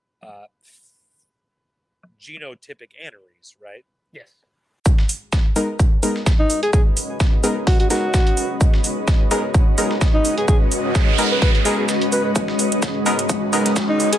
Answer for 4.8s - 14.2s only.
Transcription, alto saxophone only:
X:1
M:4/4
L:1/16
Q:"Swing 16ths" 1/4=128
K:G#m
V:1 name="Alto saxophone"
z12 z D2 G | G z6 z F F F6 | z12 z D2 G | G z6 B B z G G z2 B B |
z12 z D2 G |]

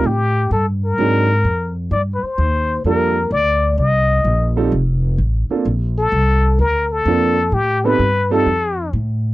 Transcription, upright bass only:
X:1
M:4/4
L:1/8
Q:"Swing" 1/4=128
K:Gm
V:1 name="Upright bass" clef=bass
A,,2 G,,2 _A,,2 F,,2 | G,, z E,,2 F,,2 D,,2 | C,,2 B,,,2 F,,,2 A,,, z | B,,,2 C,,2 D,,2 F,,2 |
A,,2 G,,2 F,,2 A,,2 |]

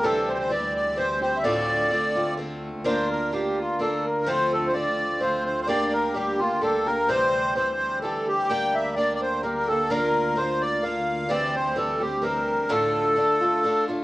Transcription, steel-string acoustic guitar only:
X:1
M:3/4
L:1/8
Q:"Swing" 1/4=128
K:Bblyd
V:1 name="Steel-string acoustic guitar"
[C,E,G,CG]2 [E,G,CG]2 [E,G,CG] [G,CG] | [D,,A,,D,A,CF]2 [D,A,CF] [D,A,CF] [D,A,CF]2 | [B,DFB]2 [B,DFB]2 [B,DFB]2 | [F,A,CF]2 [F,A,CF]2 [F,A,CF]2 |
[G,B,DG]2 [G,B,DG] [B,DG] [G,B,DG] [B,DG] | [C,E,G,CG]2 [E,G,CG]2 [E,G,CG]2 | [G,B,DG]2 [G,B,DG]2 [G,B,DG] [B,DG] | [B,DFB]2 [B,DFB]2 [B,DFB]2 |
[C,E,G,CG]2 [E,G,CG] [G,CG] [E,G,CG]2 | [D,,A,,D,A,DF]2 [D,A,DF] [D,A,DF] [D,A,DF] [D,A,DF] |]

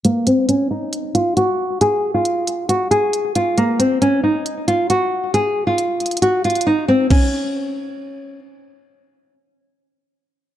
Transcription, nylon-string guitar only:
X:1
M:4/4
L:1/16
Q:1/4=136
K:Fphr
V:1 name="Nylon-string guitar"
B,2 C2 D2 E4 F2 G4 | A3 F4- F G2 A4 F2 | B,2 C2 D2 E4 F2 G4 | A3 F4- F G2 F2 E2 C2 |
D12 z4 | z16 |]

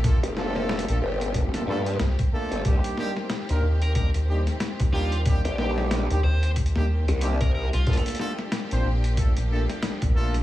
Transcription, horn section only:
X:1
M:4/4
L:1/16
Q:"Swing 16ths" 1/4=92
K:Cdor
V:1 name="Horn section"
[A,B,DFA] z [A,B,DFA]3 [A,B,DFA] z3 [A,B,DFA] [A,B,DFA] z3 [A,B,DFA]2 | [G,B,DEG]2 [G,B,DEG] z2 [B,DEB] z2 [G,B,DEG] z [G,B,DEG] z3 [G,B,DEG] z | [G,B,DEG] z [G,B,DEG]3 [G,B,DEG] z3 [G,B,DEG] z2 [G,B,DEG] z3 | [A,B,DFA]2 [A,B,DFA] z2 [B,CDFc] z2 [A,B,DFA] z [A,B,DFA] z3 [A,B,DFA] z |]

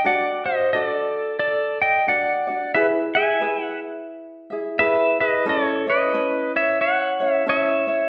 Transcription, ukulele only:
X:1
M:4/4
L:1/8
Q:"Swing" 1/4=89
K:Dphr
V:1 name="Ukulele"
[D^FAd] F [DFAd]3 z [DFAd] [DFd] | [=E^G=B=e] [EGe] [EGBe]3 [EGe] [EGBe] [EG] | [^C=EA^c] [CEc] [CEAc]3 [CEc] [CEAc] [CEc] |]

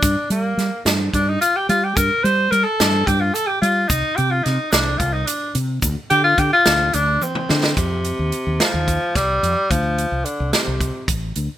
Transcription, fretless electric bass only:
X:1
M:7/8
L:1/16
Q:1/4=109
K:Dphr
V:1 name="Fretless electric bass" clef=bass
G,, z G,2 G, z G,,2 G,,2 z2 G,2 | G,, z G,2 G, z G,,2 G,,2 z2 G,2 | C,, z C,2 C, z C,,2 C,,2 z2 C,2 | D,, z D,2 D, z D,,2 D,,2 z2 D,2 |
F,,3 E,, z E,, z E,,2 z C,,2 F,, z | D,,3 C,, z C,, z C,,2 z A,,,2 D,, z |]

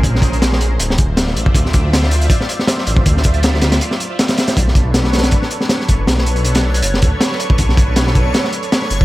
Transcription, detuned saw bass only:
X:1
M:4/4
L:1/8
Q:"Swing 16ths" 1/4=159
K:Bdor
V:1 name="Detuned saw bass" clef=bass
^A,,,4 D,,,3 =A,,, | D,,4 z3 A,,, | D,,4 z4 | B,,,4 z3 F,,, |
B,,,4 F,,, D,, z2 | B,,,4 z3 F,,, |]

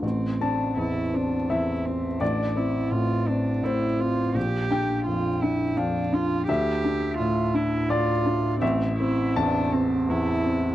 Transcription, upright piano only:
X:1
M:3/4
L:1/8
Q:1/4=84
K:Aphr
V:1 name="Upright piano"
z a3 e2 | d4 c2 | z g3 f2 | e4 d2 |
e2 a4 |]
V:2 name="Upright piano" clef=bass
A,,, C E,, C E,, C | A,,, C A,, C A,, C | B,,, D F,, D F,, D | D,, D A,, D A,, D |
A,,, C E,, C E,, C |]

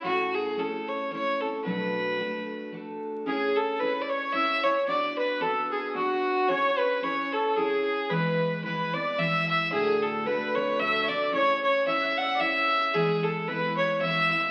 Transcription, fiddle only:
X:1
M:3/4
L:1/16
Q:"Swing" 1/4=112
K:C#phr
V:1 name="Fiddle"
F2 G2 A2 c2 c2 A2 | B8 z4 | G2 A2 B3/2 d/2 c2 e2 c2 | d2 B2 A2 G2 F4 |
c2 B2 c2 A2 G4 | B4 B2 d2 e2 e2 | G2 A2 B2 c2 e2 d2 | c2 c2 e2 f2 e4 |
G2 A2 B2 c2 e4 |]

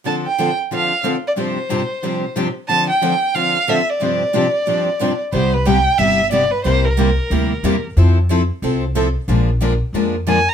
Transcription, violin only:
X:1
M:4/4
L:1/8
Q:"Swing" 1/4=182
K:C
V:1 name="Violin"
a g2 z f2 z d | c6 z2 | a g3 f2 e d- | d6- d z |
c B g2 e2 d B | c _B6 z | z8 | z6 _a _b |]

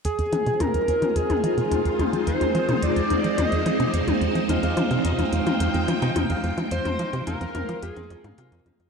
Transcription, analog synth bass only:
X:1
M:4/4
L:1/16
Q:1/4=108
K:Fm
V:1 name="Analog synth bass" clef=bass
F,, F,, F, C, F,, F,, F,, F, F,, F,, F, C, F,, F,, F,, F, | F,, F,, F, C, F,, F,, F,, F, F,, F,, F, C, F,, F,, F,, F, | F,, F,, F, C, F,, F,, F,, F, F,, F,, F, C, F,, F,, F,, F, | F,, F,, F, C, F,, F,, F,, F, F,, F,, F,, A,, C, F,, F,, F,, |]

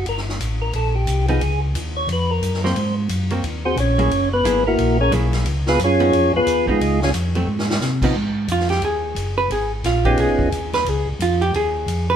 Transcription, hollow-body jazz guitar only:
X:1
M:4/4
L:1/8
Q:"Swing" 1/4=178
K:Dbmix
V:1 name="Hollow-body jazz guitar"
z6 z [F,CE] | z6 z [G,B,=C] | z3 [G,B,=C] z3 [G,B,_FA] | z2 [G,B,_FA] z3 [G,B,FA]2 |
z3 [F,CE] z3 [F,CE] | z3 [G,=A,=C] z3 [F,_CE] | z2 F =G A3 c | A z F =G A3 c |
A z F =G A3 c |]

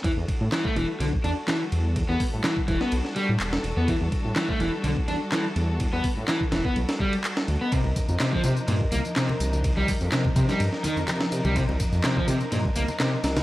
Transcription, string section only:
X:1
M:4/4
L:1/8
Q:"Swing 16ths" 1/4=125
K:C
V:1 name="String section"
[G,D^FA]8- | [G,D^FA]8- | [G,D^FA]8- | [G,D^FA]8 |
[F,D_E_B]8- | [F,D_E_B]8- | [F,D_E_B]8 |]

